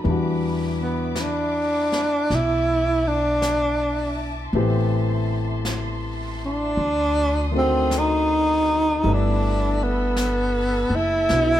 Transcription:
Already playing: B5
0.03 E2 E3 G3 B3 E5 D6, brush sweep
0.08 D4 F#4
0.82 B3
1.15 brush sweep, snare, hi-hat pedal
1.21 D4
1.92 snare
2.29 B1 A5, brush sweep, snare
2.35 E4
3.08 D4
3.42 brush sweep, snare, hi-hat pedal
4.53 A1 E3 A3 B3 C4 G4 C6, brush sweep
5.65 brush sweep, snare, hi-hat pedal
6.46 D4
6.77 D2 F#4 D5 D#6, brush sweep
7.51 D3 D#3 A3 C4
7.56 C4 F#4
7.91 brush sweep, snare, hi-hat pedal
7.98 D#4
9.02 G1 G3 A3 B3 A4 A5 B5 E6, brush sweep
9.07 D4 E4
9.14 D4
9.83 B3
10.16 brush sweep, snare, hi-hat pedal
10.90 F#1
10.96 E4
11.29 B1 B3 D4 E4 F#4, brush sweep, snare

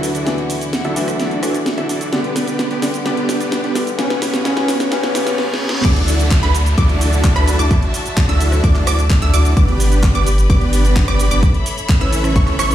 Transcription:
Already playing: D2 D3 E3 F#3 A3 D4 E4 F#4 A4 B4, riser
0.03 open hi-hat, shaker
0.15 D4 E4 F#4 A4 D5, closed hi-hat, shaker
0.25 E3 F#3 A3 D4, snare, closed hi-hat, shaker
0.38 closed hi-hat
0.50 open hi-hat, shaker
0.61 closed hi-hat, shaker
0.73 snare, closed hi-hat, shaker
0.85 D4 E4 F#4 A4 E5, closed hi-hat
0.96 E3 F#3 A3 D4, open hi-hat, shaker
1.08 cross-stick, closed hi-hat, shaker
1.20 D4 E4 F#4 A4 D5, snare, closed hi-hat, shaker
1.31 closed hi-hat
1.41 E3 F#3 A3 D4 E4 F#4 A4 D5, cross-stick, open hi-hat, shaker
1.54 closed hi-hat, shaker
1.66 snare, closed hi-hat, shaker
1.78 D4 E4 F#4 A4 E5, closed hi-hat
1.89 D4 E4 F#4 A4 D5, open hi-hat, shaker
2.01 closed hi-hat, shaker
2.11 G2 D3 G3 B3 D4 G4 B4 D5, snare, closed hi-hat, shaker
2.24 closed hi-hat
2.36 snare, open hi-hat, shaker
2.48 closed hi-hat, shaker
2.59 snare, closed hi-hat, shaker
2.71 B3 D4 G4 B4 D5, closed hi-hat
2.82 D3 G3 B3 D4, snare, open hi-hat, shaker
2.94 closed hi-hat, shaker
3.05 D3 G3 B3 D4 G4 B4 D5, snare, closed hi-hat, shaker
3.17 closed hi-hat
3.29 snare, open hi-hat, shaker
3.40 closed hi-hat, shaker
3.52 snare, closed hi-hat, shaker
3.64 B3 D4 G4 B4 D5, closed hi-hat
3.75 D3 G3 B3 D4, snare, open hi-hat, shaker
3.87 closed hi-hat, shaker
3.98 A2 C#3 E3 G3 B3 C#4 G4 B4 C#5, snare, closed hi-hat, shaker
4.10 snare, closed hi-hat
4.22 snare, open hi-hat, shaker
4.34 snare, closed hi-hat, shaker
4.44 C#3 G3 B3 C#4 G4 B4 C#5, snare, closed hi-hat, shaker
4.57 snare, closed hi-hat
4.68 snare, open hi-hat, shaker
4.80 snare, closed hi-hat, shaker
4.91 C#3 G3 B3 C#4 G4 B4 C#5, snare, closed hi-hat, reverse cymbal, shaker
5.03 snare, closed hi-hat
5.14 C#3 G3 B3 C#4 G4 B4 C#5, snare, open hi-hat, shaker
5.27 snare, closed hi-hat, shaker
5.38 B3 C#4 G4 B4 C#5, snare
5.54 snare
5.61 B3 C#4 G4 B4 C#5
5.69 snare
5.85 D2 D4 E4 F#4 A4 D5 E5 A5 D6, kick, closed hi-hat, crash, downlifter, shaker
5.96 closed hi-hat
6.08 open hi-hat, shaker
6.20 closed hi-hat, shaker
6.31 kick, clap, closed hi-hat, shaker
6.43 D2 D4 E4 F#4 A4 B4 B5, closed hi-hat
6.55 open hi-hat, shaker
6.66 closed hi-hat, shaker
6.78 D2 D4 E4 F#4 A4 D5 D6, kick, closed hi-hat, shaker
6.89 closed hi-hat
7.01 open hi-hat, shaker
7.13 closed hi-hat, shaker
7.24 kick, clap, closed hi-hat, shaker
7.36 D2 D4 E4 F#4 A4 B4 B5, cross-stick, closed hi-hat
7.48 open hi-hat, shaker
7.59 D2 D4 E4 F#4 A4 D5 D6, closed hi-hat, shaker
7.71 kick, closed hi-hat, shaker
7.82 closed hi-hat
7.94 open hi-hat, shaker
8.06 closed hi-hat, shaker
8.17 kick, clap, closed hi-hat, shaker
8.29 D2 D4 E4 F#4 A4 E5 E6, closed hi-hat
8.40 open hi-hat, shaker
8.52 cross-stick, closed hi-hat, shaker
8.64 D2 D4 E4 F#4 A4 D5 D6, kick, closed hi-hat, shaker
8.75 clap, closed hi-hat
8.87 D2 D4 E4 F#4 A4 D5 D6, cross-stick, open hi-hat, shaker
8.99 closed hi-hat, shaker
9.10 kick, clap, closed hi-hat, shaker
9.22 D2 D4 E4 F#4 A4 E5 E6, closed hi-hat
9.34 D2 D4 E4 F#4 A4 D5 D6, open hi-hat, shaker
9.45 closed hi-hat, shaker
9.57 G1 B3 D4 G4 B4 D5 B5 D6, kick, closed hi-hat, shaker
9.68 closed hi-hat
9.80 open hi-hat, shaker
9.92 closed hi-hat, shaker
10.03 kick, clap, closed hi-hat, shaker
10.15 G1 B3 D4 G4 B4 D5 D6, closed hi-hat
10.27 open hi-hat, shaker
10.38 closed hi-hat, shaker
10.50 G1 B3 D4 G4 B4 D5 D6, kick, closed hi-hat, shaker
10.61 closed hi-hat
10.73 open hi-hat, shaker
10.85 closed hi-hat, shaker
10.96 kick, clap, closed hi-hat, shaker
11.08 G1 B3 D4 G4 B4 D5 D6, cross-stick, closed hi-hat
11.19 open hi-hat, shaker
11.31 G1 B3 D4 G4 B4 D5 D6, closed hi-hat, shaker
11.43 A4 C#5 E5, kick, closed hi-hat, shaker
11.54 closed hi-hat
11.66 open hi-hat, shaker
11.78 closed hi-hat, shaker
11.89 kick, clap, closed hi-hat, shaker
12.01 A1 C#4 E4 A4 B4 E5 E6, closed hi-hat
12.13 open hi-hat, shaker
12.24 cross-stick, closed hi-hat, shaker
12.36 A1 C#4 E4 A4 B4 C#5 C#6, kick, closed hi-hat, shaker
12.47 clap, closed hi-hat
12.59 A1 C#4 E4 A4 B4 C#5 C#6, cross-stick, open hi-hat, shaker
12.71 closed hi-hat, shaker

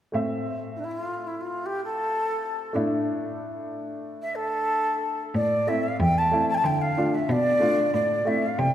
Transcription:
0.12 A2 A3 C4 E5
0.75 D4 E4
0.84 E4
0.91 F4
1.27 E4
1.40 F4
1.65 G4
1.84 A4
2.73 A2 A3 D4 E4
4.21 E5
4.35 A4
5.34 A2 D5
5.67 A3 C4 E4 E5
5.83 F5
6.00 E2 G5
6.18 A5
6.32 A3 C4 E4
6.49 A5
6.54 G5 A5
6.64 D3 G5
6.81 F5
6.97 A3 D4 F4
7.14 E5
7.29 B2 D5
7.60 A3 D4 F4
7.94 A2 D5
8.25 A3 C4 E4 E5
8.42 F5
8.58 C3 G5

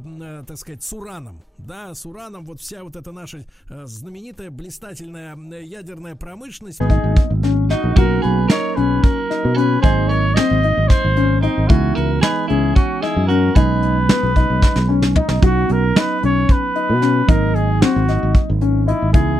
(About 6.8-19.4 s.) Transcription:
Already playing: G#1 F#3 A#3 B3 D#4 G#4
6.90 D#4, kick, closed hi-hat
7.04 G#1
7.17 kick, closed hi-hat
7.30 G#1
7.43 C#4, snare, closed hi-hat
7.70 D#4 F#4, snare, closed hi-hat
7.84 A#1
7.95 B1 F#3 A#3 C#4 D#4 F#4 A#4, kick, closed hi-hat
8.22 B1 G#4 B4, closed hi-hat
8.48 D#4 A#4 C#5, snare, closed hi-hat
8.75 B1 C#4 G#4 B4, closed hi-hat
9.02 F#4 A#4, kick, closed hi-hat
9.30 D#4, snare, closed hi-hat
9.45 B2
9.55 C#4 G#4 B4, closed hi-hat
9.81 G#1 F#3 A#3 C4 D#4 G#4 C5, kick, closed hi-hat
10.07 A#4 C#5, closed hi-hat
10.34 C4 C5 D#5, snare, closed hi-hat
10.51 G#1
10.63 D#4, closed hi-hat
10.77 G#1
10.88 G#4 C5, kick, snare, closed hi-hat
11.04 G#1
11.16 C#4, closed hi-hat
11.41 C4 D#4, closed hi-hat
11.57 G#1
11.67 C#2 E3 G#3 B3 C#4 D#4 E4 F#4, kick, closed hi-hat
11.95 C#2 F#4 A#4, closed hi-hat
12.21 D#4 G#4 B4, snare, closed hi-hat
12.48 C#2 C#4 E4 G#4, closed hi-hat
12.75 C#4 F#4, kick, closed hi-hat
13.01 D#4 E4 G#4, snare, closed hi-hat
13.16 F#2
13.27 C#4 F#4 A#4, closed hi-hat
13.54 B1 F#3 G#3 C#4 D#4 G#4 B4, kick, closed hi-hat
13.83 closed hi-hat
14.09 B3, snare, closed hi-hat
14.23 B1
14.36 D#4, kick, closed hi-hat
14.50 B1
14.62 kick, snare
14.76 B1, snare
14.89 C#4 G#5
15.02 snare
15.16 D#4 D#5, floor tom
15.29 B1, snare
15.41 B1 F#3 B3 C#4 D#4 F#4, kick, closed hi-hat
15.45 F#4
15.69 B1 A#4, closed hi-hat
15.96 D#4 B4, snare, closed hi-hat
16.23 B1 C#4 C#5, closed hi-hat
16.49 B4, kick, closed hi-hat
16.76 D#4, closed hi-hat
16.89 B2
17.02 C#4, snare, closed hi-hat
17.27 G#1 F#3 A#3 C4 D#4 A#4, kick, closed hi-hat
17.55 G#4, closed hi-hat
17.81 C4 F#4, snare, closed hi-hat
17.96 G#1
18.08 D#4, snare, closed hi-hat
18.23 G#1
18.35 kick, closed hi-hat
18.50 G#1
18.61 C#4, closed hi-hat
18.87 D#4 E4, closed hi-hat
19.02 G#1
19.13 C#2 E3 G#3 B3 D#4 E4 G#4, kick, closed hi-hat

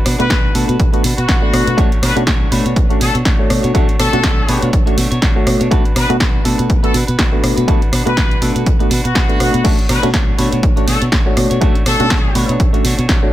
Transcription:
0.05 B2 D4 F#4 B4, cross-stick, open hi-hat
0.19 B2 A3 B3 D4 F#4 B4, closed hi-hat
0.29 B1 D4 F#4 B4, kick, snare, closed hi-hat
0.54 B2 A3 B3 D4 F#4 A4 B4, open hi-hat
0.68 B2 F#4 B4, closed hi-hat
0.80 B1, kick, closed hi-hat
0.93 A3 B3 D4 F#4 B4, closed hi-hat
1.03 B2 D4 F#4 B4, open hi-hat
1.17 B2 F#4 B4, closed hi-hat
1.28 B1 D4 F#4 B4, kick, snare, closed hi-hat
1.42 A3 B3 D4 F#4
1.53 B2, cross-stick, open hi-hat
1.66 B2 F#4 B4, closed hi-hat
1.77 B1 A3 C#4 D4 F#4 C#5, kick, closed hi-hat
1.92 closed hi-hat
2.01 B2 A3 D4 F#4 B4 C#5, cross-stick, open hi-hat
2.15 B2 A3 C#4 D4 F#4 C#5, closed hi-hat
2.26 B1 A3 D4 F#4 C#5, kick, snare, closed hi-hat
2.50 B2 A3 D4 F#4 B4 C#5, open hi-hat
2.65 B2 D4 F#4 C#5, closed hi-hat
2.76 B1, kick, closed hi-hat
2.89 A3 C#4 D4 F#4 C#5, closed hi-hat
3.00 B2 A3 D4 F#4 A4 C#5, open hi-hat
3.14 B2 D4 F#4 C#5, closed hi-hat
3.25 B1 A3 D4 F#4 C#5, kick, snare, closed hi-hat
3.39 A3 D4 F#4 C#5
3.50 B2, cross-stick, open hi-hat
3.63 B2 D4 F#4 C#5, closed hi-hat
3.74 B1 A3 C#4 D4 F#4 C#5, kick, closed hi-hat
3.89 muted fingered electric bass stroke, closed hi-hat
3.98 B2 A3 D4 F#4 A4 C#5, cross-stick, open hi-hat
4.12 B2 A3 C#4 D4 F#4 C#5, closed hi-hat
4.23 B1 A3 D4 F#4 C#5, kick, snare, closed hi-hat
4.48 B2 A3 D4 F#4 B4 C#5, open hi-hat
4.61 B2 D4 F#4 C#5, closed hi-hat
4.73 B1, kick, closed hi-hat
4.86 A3 C#4 D4 F#4 C#5, muted fingered electric bass stroke, closed hi-hat
4.97 B2 A3 D4 F#4 C#5, open hi-hat
5.11 B2 D4 F#4 C#5, closed hi-hat
5.21 B1 A3 D4 F#4 C#5, kick, snare, closed hi-hat
5.36 A3 D4 F#4 C#5
5.47 B2, cross-stick, open hi-hat
5.60 B2 D4 F#4 C#5, closed hi-hat
5.71 B1 A3 B3 D4 F#4 B4, kick, closed hi-hat
5.85 closed hi-hat
5.95 B2 D4 F#4 B4, cross-stick, open hi-hat
6.09 B2 A3 B3 D4 F#4 B4, closed hi-hat
6.20 B1 D4 F#4 B4, kick, snare, closed hi-hat
6.44 B2 A3 B3 D4 F#4 A4 B4, open hi-hat
6.58 B2 F#4 B4, closed hi-hat
6.70 B1, kick, closed hi-hat
6.83 A3 B3 D4 F#4 A4 B4, closed hi-hat
6.93 B2 D4 F#4 B4, open hi-hat
7.07 B2 F#4 B4, closed hi-hat
7.18 B1 D4 F#4 B4, kick, snare, closed hi-hat
7.32 A3 B3 D4 F#4
7.43 B2, cross-stick, open hi-hat
7.56 B2 F#4 B4, closed hi-hat
7.68 B1 A3 B3 D4 F#4 B4, kick, closed hi-hat
7.82 closed hi-hat
7.92 B2 D4 F#4 B4, cross-stick, open hi-hat
8.05 B2 A3 B3 D4 F#4 B4, closed hi-hat
8.17 B1 D4 F#4 B4, kick, snare, closed hi-hat
8.31 closed hi-hat
8.41 B2 A3 B3 D4 F#4 A4 B4, open hi-hat
8.55 B2 F#4 B4, closed hi-hat
8.66 B1, kick, closed hi-hat
8.79 A3 B3 D4 F#4 B4, closed hi-hat
8.90 B2 D4 F#4 B4, open hi-hat
9.04 B2 F#4 B4, closed hi-hat
9.15 B1 D4 F#4 B4, kick, snare, closed hi-hat
9.29 A3 B3 D4 F#4, closed hi-hat
9.40 B2, cross-stick, open hi-hat
9.53 B2 F#4 B4, closed hi-hat
9.64 B1 A3 C#4 D4 F#4 C#5, kick, closed hi-hat, crash
9.79 closed hi-hat
9.88 B2 A3 D4 F#4 B4 C#5, cross-stick, open hi-hat
10.02 B2 A3 C#4 D4 F#4 C#5, closed hi-hat
10.13 B1 A3 D4 F#4 C#5, kick, snare, closed hi-hat
10.37 B2 A3 D4 F#4 B4 C#5, open hi-hat
10.51 B2 D4 F#4 C#5, closed hi-hat
10.63 B1, kick, closed hi-hat
10.76 A3 C#4 D4 F#4 C#5, closed hi-hat
10.87 B2 A3 D4 F#4 A4 C#5, open hi-hat
11.01 B2 D4 F#4 C#5, closed hi-hat
11.12 B1 A3 D4 F#4 C#5, kick, snare, closed hi-hat
11.26 A3 D4 F#4 C#5
11.37 B2, cross-stick, open hi-hat
11.50 B2 D4 F#4 C#5, closed hi-hat
11.61 B1 A3 C#4 D4 F#4 C#5, kick, closed hi-hat
11.75 closed hi-hat
11.85 B2 A3 D4 F#4 A4 C#5, cross-stick, open hi-hat
11.99 B2 A3 C#4 D4 F#4 C#5, closed hi-hat
12.10 B1 A3 D4 F#4 C#5, kick, snare, closed hi-hat
12.34 B2 A3 D4 F#4 B4 C#5, open hi-hat
12.48 B2 D4 F#4 C#5, closed hi-hat
12.60 B1, kick, closed hi-hat
12.73 A3 C#4 D4 F#4 C#5, muted fingered electric bass stroke, closed hi-hat
12.83 B2 A3 D4 F#4 C#5, open hi-hat
12.98 B2 D4 F#4 C#5, closed hi-hat
13.08 B1 A3 D4 F#4 C#5, kick, snare, closed hi-hat
13.22 A3 D4 F#4 C#5

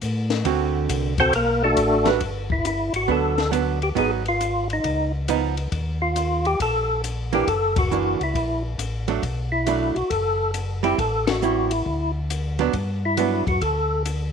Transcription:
0.01 A2, kick, hi-hat pedal, ride
0.30 snare, ride
0.45 D2 D3 A3 C4 F#4, kick, ride
0.89 C2, kick, hi-hat pedal, ride
1.18 C4 F#4 A4 C5, kick, ride
1.33 B1 A#3 A#4, kick, ride
1.64 A3 D4 F#4 A4
1.77 A1, kick, hi-hat pedal, ride
2.05 G3 D4 F#4 B4, snare, ride
2.20 G1, kick, ride
2.50 E4, kick
2.65 E4, hi-hat pedal, ride
2.93 G#1 F#4, ride
3.08 D2 F#3 B3 D4 A4, kick
3.38 snare, ride
3.51 F#3 B3 D4, hi-hat pedal, ride
3.82 G4, ride
3.95 G#1 F#3 B3 D#4 G#4, kick, ride
4.26 F4, ride
4.41 hi-hat pedal, ride
4.70 D#4, ride
4.84 C#2, kick, ride
5.28 F3 B3 D#4, hi-hat pedal, ride
5.57 ride
5.72 D#2, kick, ride
6.02 F4
6.16 hi-hat pedal, ride
6.45 G4, ride
6.60 A#1 A4, kick, ride
7.04 hi-hat pedal, ride
7.33 E3 A#3 D4 G4, ride
7.47 F#1 A4, kick, ride
7.76 F#4, kick, ride
7.91 E3 A#3 D4, hi-hat pedal
8.20 C#2 E4, ride
8.34 A#1, kick, ride
8.78 A1, hi-hat pedal, ride
9.08 F#3 A3 D4, ride
9.22 B1, kick, ride
9.52 E4
9.67 F#3 A3 D4, hi-hat pedal, ride
9.95 B1 F#4, ride
10.10 F#1 A4, kick, ride
10.54 hi-hat pedal, ride
10.83 G3 C4 E4 G4, ride
10.98 A1 A4, kick, ride
11.27 F#4, snare, ride
11.42 G3 C4 E4, hi-hat pedal
11.70 E4, ride
11.86 D2, kick
12.30 hi-hat pedal, ride
12.59 F#3 B3 D4, ride
12.73 G2, kick, ride
13.05 E4
13.17 F#3 B3 D4, hi-hat pedal, ride
13.46 F#2 F#4, kick, ride
13.61 D2 A4, kick, ride
14.05 hi-hat pedal, ride

